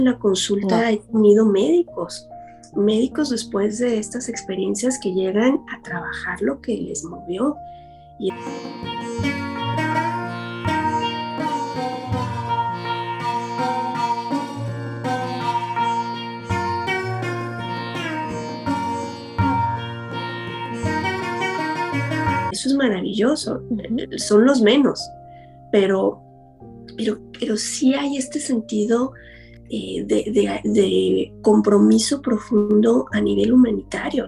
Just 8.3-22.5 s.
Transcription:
Already playing: tanpura A#2 F3 A#3, sitar A#3
8.36 tanpura A#3
8.47 tabla te
8.65 tabla te
8.83 sitar A#4, tabla ke
8.98 tanpura A#3, tabla te
9.18 tabla tin, tabla ge
9.23 sitar C#4
9.56 sitar A#4, tabla na
9.61 tanpura A#2
9.74 sitar D#4, tabla ke
9.92 sitar F4, tabla na
10.22 tanpura F3
10.65 sitar D#4, tabla na, tabla ge
10.83 tanpura A#3
11.02 sitar A#4
11.38 sitar C#4, tabla te
11.45 tanpura A#3
11.56 tabla te
11.74 sitar B3, tabla ke
11.93 tabla te
12.06 tanpura A#2
12.11 sitar B3, tabla tin, tabla ge
12.24 sitar A#3
12.48 sitar A#4, tabla na
12.68 tanpura F3
12.85 sitar A#4, tabla na
13.20 sitar A#3
13.32 tanpura A#3
13.58 sitar B3, tabla na
13.92 tanpura A#3, sitar A#3, tabla na
14.31 sitar C#4, tabla te
14.50 tabla te
14.55 tanpura A#2
14.68 tabla ke
14.86 tabla te
15.04 sitar B3, tabla tin
15.17 tanpura F3
15.40 sitar A#3, tabla na
15.76 tanpura A#3, sitar A#4, tabla na
16.14 sitar A#4
16.40 tanpura A#3
16.50 sitar F4, tabla na, tabla ge
16.87 sitar F#4
17.03 tanpura A#2
17.22 sitar F4, tabla te
17.41 tabla te
17.59 sitar A#4, tabla ke
17.64 tanpura F3
17.77 tabla te
17.95 sitar D#4, tabla te
18.13 tabla te
18.24 tanpura A#3
18.31 tabla ke
18.49 tabla te
18.66 sitar C#4, tabla na, tabla ge
18.86 tanpura A#3
19.03 tabla te
19.38 sitar A#3, tabla na, tabla ge
19.47 tanpura A#2
19.77 sitar A#4
20.08 tanpura F3, tabla te
20.13 sitar A#4
20.30 tabla te
20.47 sitar A#4, tabla ke
20.66 tabla te
20.70 tanpura A#3
20.83 sitar D#4, tabla tin, tabla ge
21.04 sitar F#4
21.19 sitar F4, tabla na
21.31 tanpura A#3
21.40 sitar F#4
21.55 sitar D#4, tabla na
21.75 sitar F4
21.92 tanpura A#2, sitar C#4
22.11 sitar D#4
22.26 sitar C#4, tabla na, tabla ge

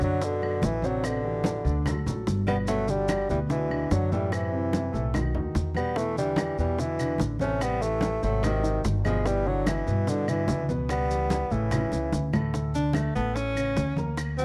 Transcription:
0.00 upright bass F#2, grand piano D3 D4 D5, tenor saxophone D3, high bongo, maracas
0.04 bassoon F#3
0.22 tenor saxophone B2, bassoon D3, grand piano F#3 F#4 A4, high bongo, high conga, maracas
0.42 grand piano F#3 F#4 A4, high bongo, high conga, claves
0.62 upright bass A1, tenor saxophone B2, bassoon E3, high bongo, low bongo, high conga, maracas
0.82 grand piano C3 C4 C5, tenor saxophone D3, bassoon F#3, high conga, maracas
1.03 tenor saxophone B2, bassoon D3, high bongo, high conga, claves, maracas
1.23 grand piano E3 E4 G4, high conga
1.44 high bongo, high conga, maracas
1.64 upright bass D2, grand piano D3 D4 D5, high bongo, high conga, maracas
1.86 grand piano F#3 F#4 A4, high bongo, high conga, low conga, claves, maracas
2.06 upright bass A1, grand piano F#3 F#4 A4, high bongo, high conga, low conga, maracas
2.27 upright bass G1, high bongo, low bongo, high conga, maracas
2.47 grand piano B2 B3 B4, tenor saxophone G3, bassoon B3, high bongo, high conga, claves, maracas
2.67 grand piano B2 B3 B4, tenor saxophone F#3, bassoon A3, high bongo, high conga, maracas
2.88 grand piano D3 D4 F#4, tenor saxophone D3, bassoon G3, high bongo, high conga, maracas
3.09 high bongo, high conga, claves, maracas
3.29 upright bass D2, grand piano B2 B3 B4, tenor saxophone E3, bassoon G3, high bongo, maracas
3.49 tenor saxophone B2, grand piano D3 D4 F#4, bassoon E3, high bongo, high conga, maracas
3.69 grand piano D3 D4 F#4, high bongo, high conga, claves
3.91 upright bass F#2, tenor saxophone D3, bassoon F#3, high bongo, low bongo, high conga, maracas
4.12 grand piano A2 A3 A4, tenor saxophone E3, bassoon G3, high conga, maracas
4.32 tenor saxophone C3, bassoon E3, high bongo, high conga, claves, maracas
4.52 grand piano C3 C4 E4, high conga
4.73 high bongo, high conga, maracas
4.92 upright bass B1, grand piano A2 A3 A4, high bongo, high conga, maracas
5.14 grand piano D#3 D#4 F#4, high bongo, high conga, low conga, claves, maracas
5.35 upright bass D#2, grand piano D#3 D#4 F#4, high bongo, high conga, low conga
5.55 upright bass E2, high bongo, low bongo, high conga, maracas
5.75 grand piano B2 B3 B4, tenor saxophone G3, bassoon B3, high bongo, high conga, claves, maracas
5.96 grand piano B2 B3 B4, tenor saxophone E3, bassoon A3, high bongo, high conga, maracas
6.16 grand piano D3 D4 E4, tenor saxophone E3, bassoon G3, high bongo, high conga, maracas
6.36 high bongo, high conga, claves, maracas
6.58 upright bass E2, grand piano B2 B3 B4, tenor saxophone E3, bassoon G3, high bongo, maracas
6.78 tenor saxophone B2, grand piano D3 D4 E4, bassoon E3, high bongo, high conga, maracas
6.98 grand piano D3 D4 E4, high bongo, high conga, claves, maracas
7.18 upright bass A1, high bongo, low bongo, high conga, maracas
7.39 grand piano C3 C4 C5, tenor saxophone A3, bassoon C#4, high conga, maracas
7.61 tenor saxophone G3, bassoon B3, high bongo, high conga, claves, maracas
7.81 grand piano E3 E4 G4, tenor saxophone E3, bassoon A3, high conga, maracas
8.01 high bongo, high conga, maracas
8.22 upright bass G#1, grand piano C3 C4 C5, tenor saxophone F#3, bassoon A3, high bongo, high conga, maracas
8.43 tenor saxophone C3, grand piano D#3 D#4 F#4, bassoon D#3, high bongo, high conga, low conga, claves, maracas
8.63 grand piano D#3 D#4 F#4, high bongo, high conga, maracas
8.84 upright bass G1, high bongo, low bongo, high conga, maracas
9.04 grand piano B2 B3 B4, tenor saxophone F3, bassoon G#3, high bongo, high conga, claves, maracas
9.25 grand piano B2 B3 B4, tenor saxophone E3, bassoon G3, high bongo, high conga, maracas
9.46 grand piano D3 D4 E4, tenor saxophone D3, bassoon F#3, high bongo, high conga
9.67 tenor saxophone B2, bassoon E3, high bongo, high conga, claves, maracas
9.87 upright bass G2, grand piano B2 B3 B4, high bongo, maracas
10.07 tenor saxophone B2, grand piano D3 D4 E4, bassoon D3, high bongo, high conga, maracas
10.28 tenor saxophone B2, grand piano D3 D4 E4, bassoon E3, high bongo, high conga, claves, maracas
10.48 upright bass C#2, high bongo, low bongo, high conga, maracas
10.69 grand piano B2 B3 B4, high conga, maracas
10.89 tenor saxophone G3, bassoon B3, high bongo, high conga, claves, maracas
11.10 grand piano E3 E4 G4, high conga, maracas
11.30 high bongo, high conga, maracas
11.50 upright bass A1, grand piano A2 A3 A4, tenor saxophone C#3, bassoon E3, high bongo, high conga, maracas
11.71 grand piano C#3 C#4 E4, high bongo, high conga, low conga, claves, maracas
11.92 upright bass C#2, grand piano C#3 C#4 E4, high bongo, high conga, maracas
12.12 upright bass D2, high bongo, high conga, maracas
12.33 grand piano A2 A3 A4, low bongo, high conga, claves, maracas
12.54 grand piano A2 A3 A4, high bongo, high conga, maracas
12.74 grand piano D3 D4 D5, tenor saxophone D4, high bongo, high conga, maracas
12.93 tenor saxophone A3, high bongo, high conga, claves, maracas
13.15 upright bass A1, grand piano A3 A4 A5, tenor saxophone B3, high bongo, maracas
13.35 tenor saxophone C#4, high bongo, high conga, maracas
13.55 grand piano C#3 C#4 C#5, high bongo, high conga, claves, maracas
13.76 upright bass D2, high bongo, low bongo, high conga, maracas
13.97 grand piano A#3 A#4 A#5, high conga, maracas
14.17 high bongo, high conga, claves, maracas
14.38 grand piano F#3 F#4 F#5, tenor saxophone C4, high conga, maracas

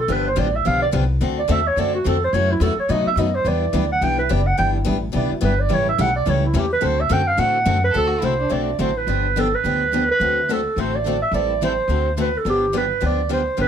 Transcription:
0.00 clarinet A4
0.08 upright bass G1, steel-string acoustic guitar D3 F3 B3 D4 G4
0.12 clarinet B4
0.28 clarinet C5
0.36 upright bass A1, steel-string acoustic guitar D3 F3 B3 D4 G4, clarinet D5
0.56 clarinet E5
0.65 upright bass B1, steel-string acoustic guitar D3 F3 B3 D4 G4, clarinet F5
0.82 clarinet D5
0.91 upright bass C2, steel-string acoustic guitar D3 F3 B3 D4 G4
1.21 upright bass D2, steel-string acoustic guitar D3 A3 C4 F#4 A4
1.39 clarinet D5
1.48 upright bass E2, steel-string acoustic guitar D3 A3 C4 F#4 A4, clarinet E5
1.67 clarinet C#5
1.76 upright bass F#2, steel-string acoustic guitar D3 A3 C4 F#4 A4, clarinet D5
1.95 clarinet F#4
2.04 upright bass F2, steel-string acoustic guitar D3 A3 C4 F#4 A4, clarinet A4
2.24 clarinet C5
2.33 upright bass F#2, steel-string acoustic guitar C#3 E3 F#3 A3 C#4 E4 F#4 A4, clarinet C#5
2.51 clarinet E4
2.60 upright bass E2, steel-string acoustic guitar C#3 E3 F#3 A3 C#4 E4 F#4 A4, clarinet A4
2.76 clarinet C#5, muted upright bass stroke
2.88 steel-string acoustic guitar B2 F#3 A3 D#4 F#4 B4, upright bass B2, clarinet D#5
3.05 clarinet E5, muted upright bass stroke
3.16 upright bass F#2, steel-string acoustic guitar B2 F#3 A3 D#4 F#4 B4, clarinet D#5
3.35 clarinet C5
3.44 upright bass E2, steel-string acoustic guitar E3 G3 B3 D4 E4 G4 B4, clarinet D5
3.73 upright bass D2, steel-string acoustic guitar E3 G3 B3 D4 E4 G4 B4
3.92 clarinet F#5
4.01 upright bass B1, steel-string acoustic guitar E3 G3 B3 D4 E4 G4 B4, clarinet G5
4.19 clarinet B4
4.29 upright bass F#1, steel-string acoustic guitar E3 G3 B3 D4 E4 G4 B4, clarinet D5
4.47 clarinet F#5
4.58 upright bass G1, steel-string acoustic guitar E3 G3 B3 D4 E4 G4 B4, clarinet G5
4.85 upright bass A1, steel-string acoustic guitar E3 G3 B3 D4 E4 G4 B4
5.13 upright bass B1, steel-string acoustic guitar E3 G3 B3 D4 E4 G4 B4, clarinet D5
5.31 clarinet F#4, muted upright bass stroke
5.41 upright bass G1, steel-string acoustic guitar E3 G3 B3 D4 E4 G4 B4, clarinet B4
5.60 clarinet D5
5.69 upright bass A1, steel-string acoustic guitar C#3 E3 G3 A3 C#4 E4 G4 A4
5.74 clarinet C#5
5.89 clarinet E5
5.98 upright bass B1, steel-string acoustic guitar C#3 E3 G3 A3 C#4 E4 G4 A4, clarinet F#5
6.16 clarinet D5
6.25 upright bass C#2, steel-string acoustic guitar C#3 E3 G3 A3 C#4 E4 G4 A4
6.29 clarinet C#5
6.46 clarinet E4
6.54 upright bass E2, steel-string acoustic guitar C#3 E3 G3 A3 C#4 E4 G4 A4
6.58 clarinet G4
6.73 clarinet B4
6.82 upright bass D2, steel-string acoustic guitar D3 A3 C4 F#4 A4, clarinet C5
7.00 clarinet E5
7.10 upright bass F#2, steel-string acoustic guitar D3 A3 C4 F#4 A4, clarinet G5
7.27 clarinet F5
7.37 upright bass A2, steel-string acoustic guitar D3 A3 C4 F#4 A4, clarinet F#5
7.66 upright bass F#2, steel-string acoustic guitar D3 A3 C4 F#4 A4
7.84 clarinet B4
7.91 upright bass D2, steel-string acoustic guitar D3 A3 C4 F#4 A4, violin A4
7.96 clarinet A4
8.08 violin F#4
8.21 upright bass C2, steel-string acoustic guitar D3 A3 C4 F#4 A4, violin E4, clarinet C5
8.39 violin D4
8.51 upright bass B1, steel-string acoustic guitar D3 A3 C4 F#4 A4, clarinet D5
8.79 upright bass A1, steel-string acoustic guitar D3 A3 C4 F#4 A4, clarinet C5
8.97 clarinet B4
9.07 upright bass G1, steel-string acoustic guitar D3 F3 B3 D4 G4
9.36 steel-string acoustic guitar D3 F3 B3 D4 G4, clarinet A4
9.55 clarinet B4
9.64 upright bass D2, steel-string acoustic guitar D3 F3 B3 D4 G4
9.91 steel-string acoustic guitar D3 F3 B3 D4 G4
10.11 clarinet B4
10.20 upright bass D2, steel-string acoustic guitar D3 A3 C4 F#4 A4
10.48 steel-string acoustic guitar D3 A3 C4 F#4 A4, clarinet A4
10.76 upright bass A1, steel-string acoustic guitar D3 A3 C4 F#4 A4, clarinet C5
10.95 clarinet D5
11.04 steel-string acoustic guitar D3 A3 C4 F#4 A4
11.22 clarinet E5
11.31 upright bass A1, steel-string acoustic guitar E3 G3 C4 E4 A4, clarinet D5
11.61 steel-string acoustic guitar E3 G3 C4 E4 A4, clarinet C5
11.88 upright bass D2, steel-string acoustic guitar D3 A3 C4 F#4 A4
12.17 steel-string acoustic guitar D3 A3 C4 F#4 A4, clarinet B4
12.37 clarinet A4
12.44 upright bass G1, steel-string acoustic guitar D3 F3 B3 D4 G4
12.50 clarinet G4
12.72 steel-string acoustic guitar D3 F3 B3 D4 G4
12.77 clarinet B4
13.02 upright bass D2, steel-string acoustic guitar D3 F3 B3 D4 G4, clarinet D5
13.29 steel-string acoustic guitar D3 F3 B3 D4 G4
13.33 clarinet C5
13.58 upright bass G1, steel-string acoustic guitar D3 F3 B3 D4 G4, clarinet B4

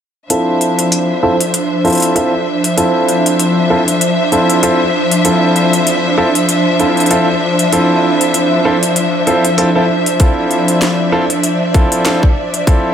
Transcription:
0.30 string section F3 D4 C5 E5, grand piano C4 E4 F4 A4, analog synth pad D4, closed hi-hat
0.61 analog synth pad F3, closed hi-hat
0.79 closed hi-hat
0.84 analog synth pad C5
0.92 closed hi-hat
1.23 grand piano C4 E4 F4 A4
1.40 closed hi-hat
1.54 closed hi-hat
1.84 grand piano C4 E4 F4 A4, closed hi-hat
1.87 closed hi-hat
1.90 closed hi-hat
1.92 closed hi-hat
1.95 closed hi-hat
1.97 closed hi-hat
2.00 closed hi-hat
2.02 closed hi-hat
2.15 grand piano C4 E4 F4 A4, closed hi-hat
2.43 analog synth pad E5
2.64 closed hi-hat
2.77 grand piano C4 E4 F4 A4, closed hi-hat
3.08 closed hi-hat
3.26 closed hi-hat
3.39 closed hi-hat
3.70 grand piano C4 E4 F4 A4
3.88 closed hi-hat
4.01 closed hi-hat
4.32 grand piano C4 E4 F4 A4, closed hi-hat
4.50 closed hi-hat
4.63 grand piano C4 E4 F4 A4, closed hi-hat
5.11 closed hi-hat
5.25 grand piano C4 E4 F4 A4, closed hi-hat
5.56 closed hi-hat
5.73 closed hi-hat
5.87 closed hi-hat
6.18 grand piano C4 E4 F4 A4
6.35 closed hi-hat
6.49 closed hi-hat
6.79 grand piano C4 E4 F4 A4, closed hi-hat
6.97 closed hi-hat
7.00 closed hi-hat
7.06 closed hi-hat
7.11 grand piano C4 E4 F4 A4, closed hi-hat
7.59 closed hi-hat
7.72 grand piano C4 E4 F4 A4, closed hi-hat
8.21 closed hi-hat
8.34 closed hi-hat
8.65 grand piano C4 E4 F4 A4
8.83 closed hi-hat
8.96 closed hi-hat
9.27 grand piano C4 E4 F4 A4, closed hi-hat
9.45 closed hi-hat
9.58 grand piano C4 E4 F4 A4, closed hi-hat
9.75 grand piano C4 E4 F4 A4
10.06 closed hi-hat
10.20 grand piano C4 E4 F4 A4, string section D5, kick, closed hi-hat
10.51 closed hi-hat
10.68 closed hi-hat
10.82 snare, closed hi-hat
11.12 grand piano C4 E4 F4 A4
11.30 closed hi-hat
11.43 closed hi-hat
11.74 grand piano C4 E4 F4 A4, kick, closed hi-hat
11.92 closed hi-hat
12.05 grand piano C4 E4 F4 A4, snare, closed hi-hat
12.23 kick
12.54 closed hi-hat
12.67 grand piano C4 E4 F4 A4, kick, closed hi-hat

